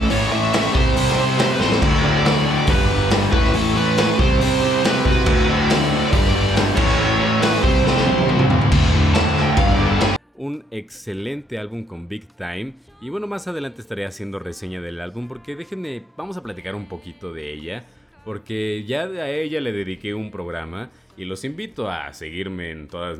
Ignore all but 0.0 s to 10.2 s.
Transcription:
Already playing: overdriven electric guitar A3
0.08 picked electric bass A1, overdriven electric guitar A2 E3 A3, lead electric guitar A4 C#5, open hi-hat
0.30 overdriven electric guitar A2 E3 A3, lead electric guitar A4 E5
0.53 overdriven electric guitar A2 E3 A3, snare, open hi-hat
0.72 picked electric bass C2, overdriven electric guitar C3 G3 C4, lead electric guitar G4 C5, kick
0.95 overdriven electric guitar C3 G3 C4, picked electric bass C3, open hi-hat
1.09 snare
1.17 overdriven electric guitar C3 G3 C4
1.38 overdriven electric guitar C3 G3 C4, lead electric guitar G4 C5, snare, open hi-hat
1.54 lead electric guitar G4 B4
1.59 picked electric bass A1, overdriven electric guitar C3 G3 C4, lead electric guitar A4 C5, snare
1.72 snare
1.81 overdriven electric guitar D2 A2 D3, picked electric bass D2, lead electric guitar A4 D5, kick, crash
2.02 overdriven electric guitar D2 A2 D3, lead electric guitar A4 D5
2.24 overdriven electric guitar D2 A2 D3, snare, open hi-hat
2.46 overdriven electric guitar D2 A2 D3
2.67 picked electric bass G1, overdriven electric guitar G2 D3 G3, lead electric guitar G4 B4, kick, open hi-hat
2.89 overdriven electric guitar G2 D3 G3
3.10 overdriven electric guitar G2 D3 G3, snare, open hi-hat
3.32 picked electric bass A1, overdriven electric guitar A2 E3 A3, lead electric guitar E4 B4, kick
3.44 snare
3.53 picked electric bass A1, overdriven electric guitar A2 E3 A3, lead electric guitar E4 A4, open hi-hat
3.75 overdriven electric guitar A2 E3 A3, lead electric guitar E4 B4
3.97 overdriven electric guitar A2 E3 A3, snare, open hi-hat
4.18 picked electric bass C2, overdriven electric guitar C3 G3 C4, lead electric guitar G4 C5, kick
4.40 picked electric bass C3, overdriven electric guitar C3 G3 C4, open hi-hat
4.61 overdriven electric guitar C3 G3 C4
4.84 overdriven electric guitar C3 G3 C4, lead electric guitar G4 B4, snare, open hi-hat
5.05 picked electric bass C2, overdriven electric guitar C3 G3 C4, lead electric guitar F#4 B4, kick
5.26 picked electric bass D2, overdriven electric guitar D2 A2 D3, kick, crash
5.48 overdriven electric guitar D2 A2 D3, lead electric guitar A4 D5
5.69 overdriven electric guitar D2 A2 D3, snare, open hi-hat
5.92 overdriven electric guitar D2 A2 D3
6.12 picked electric bass G1, overdriven electric guitar G2 D3 G3, lead electric guitar G4 D5, kick, open hi-hat
6.25 snare
6.35 overdriven electric guitar G2 D3 G3
6.55 overdriven electric guitar G2 D3 G3, snare, open hi-hat
6.75 picked electric bass A1, overdriven electric guitar A2 E3 A3, lead electric guitar A4 C#5, kick, crash
6.89 snare
6.97 picked electric bass A1, overdriven electric guitar A2 E3 A3
7.19 overdriven electric guitar A2 E3 A3
7.40 overdriven electric guitar A2 E3 A3, lead electric guitar E4 B4, snare, open hi-hat
7.62 picked electric bass C2, overdriven electric guitar C3 G3 C4, lead electric guitar G4 C5, kick
7.84 overdriven electric guitar C3 G3 C4, picked electric bass C3, snare
7.97 snare
8.05 picked electric bass B1, overdriven electric guitar C3 G3 C4, high tom
8.18 high tom
8.27 picked electric bass C2, overdriven electric guitar C3 G3 C4, mid tom
8.39 mid tom
8.48 picked electric bass D2, overdriven electric guitar C3 G3 C4, floor tom
8.61 floor tom
8.70 overdriven electric guitar D2 A2 D3, picked electric bass D2, kick, crash
8.91 overdriven electric guitar D2 A2 D3
9.13 overdriven electric guitar D2 A2 D3, lead electric guitar A5, snare, crash
9.34 overdriven electric guitar D2 A2 D3, snare
9.42 lead electric guitar G5
9.57 picked electric bass G1, overdriven electric guitar G2 D3 G3, lead electric guitar F5, kick, crash
9.72 lead electric guitar D5
9.77 overdriven electric guitar G2 D3 G3
9.86 lead electric guitar A4
9.99 overdriven electric guitar G2 D3 G3, lead electric guitar G#4, snare, crash

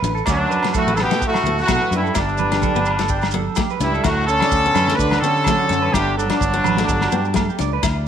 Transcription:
Already playing: clean electric guitar B4
0.02 fingered electric bass A1, steel-string acoustic guitar D4, muted conga, maracas
0.15 clean electric guitar A4, maracas
0.26 fingered electric bass D2, trombone F#2, horn section F#3 D4, steel-string acoustic guitar E4, clean electric guitar D5, kick, snare, muted conga, low agogo, maracas
0.49 clean electric guitar B4, muted conga, high conga, maracas
0.63 steel-string acoustic guitar D4, snare, low agogo
0.74 trombone A2, horn section A3 F#4, clean electric guitar A4, kick, snare, high conga, maracas
0.87 fingered electric bass A1, steel-string acoustic guitar B3, clean electric guitar B4, maracas
0.94 trombone C#3, horn section A4, low agogo, maracas
0.98 trombone B2, horn section B3, snare
1.03 horn section G4
1.10 steel-string acoustic guitar A3, clean electric guitar A4, snare, maracas
1.21 clean electric guitar F#4, kick, muted conga, maracas
1.25 trombone A2, horn section A3 F#4
1.34 snare, low agogo, maracas
1.44 fingered electric bass D2, steel-string acoustic guitar B3, clean electric guitar A4, maracas
1.58 trombone A2, horn section A3 F#4, snare, maracas
1.68 fingered electric bass B2, steel-string acoustic guitar A3, clean electric guitar A4, kick, snare, high conga, low agogo, maracas
1.80 clean electric guitar B4, maracas
1.91 fingered electric bass F#2, trombone G2, horn section G3, steel-string acoustic guitar D4, muted conga, maracas
1.95 horn section E4
2.04 clean electric guitar A4, maracas
2.14 fingered electric bass G1, horn section G3, steel-string acoustic guitar E4, clean electric guitar D5, kick, snare, muted conga, low agogo, maracas
2.19 trombone G2, horn section D4
2.29 maracas
2.38 clean electric guitar B4, muted conga, high conga, maracas
2.51 steel-string acoustic guitar D4, snare, low agogo, maracas
2.62 clean electric guitar A4, kick, high conga, low conga, maracas
2.75 fingered electric bass G1, steel-string acoustic guitar B3, clean electric guitar B4, maracas
2.85 low agogo, maracas
2.99 steel-string acoustic guitar A3, clean electric guitar A4, snare, maracas
3.08 clean electric guitar G4, kick, muted conga, maracas
3.21 snare, low agogo, maracas
3.31 steel-string acoustic guitar B3, clean electric guitar A4, high conga, maracas
3.56 steel-string acoustic guitar A3, clean electric guitar G4, kick, snare, high conga, low agogo, maracas
3.70 clean electric guitar B4, maracas
3.80 fingered electric bass C#2, trombone G2, horn section G3 E4, steel-string acoustic guitar D4, snare, maracas
3.94 clean electric guitar A4, maracas
4.04 fingered electric bass D2, trombone A2, horn section A3 F#4, steel-string acoustic guitar E4, kick, snare, crash, muted conga, low agogo, maracas
4.27 trombone D3, horn section C#4 A4, clean electric guitar A4, maracas
4.40 steel-string acoustic guitar D4, clean electric guitar D5, snare, low agogo, maracas
4.51 fingered electric bass D2, kick, maracas
4.65 steel-string acoustic guitar B3, maracas
4.75 fingered electric bass F#2, clean electric guitar B4, snare, high conga, low agogo, maracas
4.88 steel-string acoustic guitar A3, clean electric guitar A4, snare, maracas
4.96 fingered electric bass D2, trombone D3, horn section D4 B4, kick
5.00 muted conga, maracas
5.11 clean electric guitar F#4, snare, low agogo
5.20 fingered electric bass D3, trombone D3, horn section C#4 A4, clean electric guitar G4
5.24 steel-string acoustic guitar B3, maracas
5.36 maracas
5.44 steel-string acoustic guitar A3, clean electric guitar A4, kick, snare, high conga, low agogo, maracas
5.58 clean electric guitar F#4, maracas
5.68 fingered electric bass F#2, steel-string acoustic guitar D4, clean electric guitar C#5, snare
5.72 muted conga, high conga, maracas
5.82 clean electric guitar B4
5.92 fingered electric bass G1, trombone D3, horn section D4 G4, steel-string acoustic guitar E4, kick, snare, muted conga, low agogo, maracas
6.16 trombone G2, horn section F#3 D4, clean electric guitar A4, muted conga, maracas
6.29 steel-string acoustic guitar D4, clean electric guitar D5, snare, low agogo, maracas
6.41 fingered electric bass G1, kick, maracas
6.54 steel-string acoustic guitar B3, maracas
6.64 fingered electric bass A1, clean electric guitar B4, high conga, low agogo, maracas
6.77 steel-string acoustic guitar A3, clean electric guitar A4, snare, maracas
6.88 fingered electric bass G1, kick, muted conga, maracas
7.01 clean electric guitar F#4, snare, low agogo
7.12 fingered electric bass G2, steel-string acoustic guitar B3, clean electric guitar G4, maracas
7.25 maracas
7.34 steel-string acoustic guitar A3, clean electric guitar A4, kick, snare, high conga, low agogo, maracas
7.49 clean electric guitar G4, maracas
7.59 fingered electric bass C#2, steel-string acoustic guitar D4, clean electric guitar D5, snare, muted conga, maracas
7.73 clean electric guitar B4
7.83 fingered electric bass D2, steel-string acoustic guitar E4, kick, snare, muted conga, low agogo, maracas

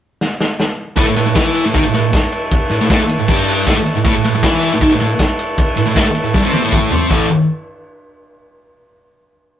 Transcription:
0.21 snare
0.41 snare
0.60 snare
0.96 distorted electric guitar A2 A3, transistor combo organ E4 A4 C#5, kick, ride
1.07 distorted electric guitar A2
1.16 distorted electric guitar A2, ride
1.26 distorted electric guitar A2
1.35 distorted electric guitar E3 E4, kick, snare, ride, tambourine
1.55 ride
1.65 distorted electric guitar A2
1.74 distorted electric guitar D#3 D#4, kick, ride
1.84 distorted electric guitar A2
1.94 distorted electric guitar A2, ride
2.13 kick, snare, ride, tambourine
2.32 ride
2.52 kick, ride
2.71 distorted electric guitar A2, ride
2.81 distorted electric guitar A2
2.90 distorted electric guitar A2 A3, kick, snare, ride, tambourine
3.00 muted distorted electric guitar stroke
3.09 ride
3.19 distorted electric guitar A2
3.28 distorted electric guitar G2 G3, kick, ride
3.48 ride
3.67 distorted electric guitar A2 A3, kick, snare, ride, tambourine
3.77 muted distorted electric guitar stroke
3.86 ride
3.96 distorted electric guitar A2
4.04 distorted electric guitar A2 A3, transistor combo organ E4 A4 C#5, kick, ride
4.16 distorted electric guitar A2
4.24 distorted electric guitar A2, ride
4.35 distorted electric guitar A2
4.43 distorted electric guitar E3 E4, kick, snare, ride, tambourine
4.63 ride
4.74 distorted electric guitar A2
4.81 distorted electric guitar D#3 D#4, kick, ride
4.93 distorted electric guitar A2
5.00 distorted electric guitar A2, ride
5.19 kick, snare, ride, tambourine
5.39 ride
5.58 kick, ride
5.77 distorted electric guitar A2, ride
5.87 distorted electric guitar A2
5.96 distorted electric guitar A2 A3, kick, snare, ride, tambourine
6.06 muted distorted electric guitar stroke
6.15 ride
6.24 distorted electric guitar A2
6.33 distorted electric guitar G2 G3, kick, snare
6.43 distorted electric guitar C3 C4
6.53 high tom
6.63 distorted electric guitar A2 A3
6.72 kick, mid tom, tambourine
6.91 distorted electric guitar C3 C4, floor tom
7.10 distorted electric guitar A2 E3 A3, transistor combo organ E4 A4 C#5, kick, tambourine, crash

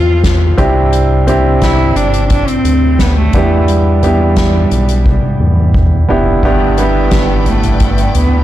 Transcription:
Already playing: analog synth bass E2, grand piano F3 C4 E4 C5, cello F4
0.24 kick, snare, closed hi-hat
0.58 analog synth bass C2, grand piano C3 C4 D4 E4 G4, kick, closed hi-hat, floor tom
0.93 closed hi-hat
1.27 grand piano C4 D4 E4 G4, closed hi-hat, floor tom
1.61 cello E4, kick, snare, closed hi-hat
1.95 analog synth bass G1, cello D4, closed hi-hat
2.14 closed hi-hat
2.30 cello D4, kick, closed hi-hat
2.47 cello C4, closed hi-hat
2.65 analog synth bass D2, closed hi-hat
2.99 cello B3, kick, snare, closed hi-hat
3.17 cello A3
3.33 analog synth bass E2, grand piano E3 B3 D4 E4 G4, kick, closed hi-hat, floor tom
3.68 cello G3, closed hi-hat
4.03 grand piano B3 D4 E4 G4, closed hi-hat, floor tom
4.36 kick, snare, closed hi-hat
4.71 analog synth bass B1, closed hi-hat
4.89 closed hi-hat
5.06 kick, high tom
5.23 high tom
5.40 analog synth bass E2, mid tom
5.57 mid tom
5.74 kick, mid tom
5.91 mid tom
6.08 analog synth bass F1, grand piano B3 D4 E4 G4, floor tom
6.26 floor tom
6.43 analog synth bass G1, grand piano G2 B3 D4 E4 G4, string section E4 B4 D5 G5, kick, crash
6.77 grand piano B3 D4 E4 G4, cello B3, closed hi-hat
7.11 kick, snare, closed hi-hat
7.46 cello A3, closed hi-hat, floor tom
7.63 closed hi-hat, floor tom
7.80 kick, closed hi-hat
7.98 closed hi-hat
8.15 analog synth bass D2, cello B3, closed hi-hat, floor tom

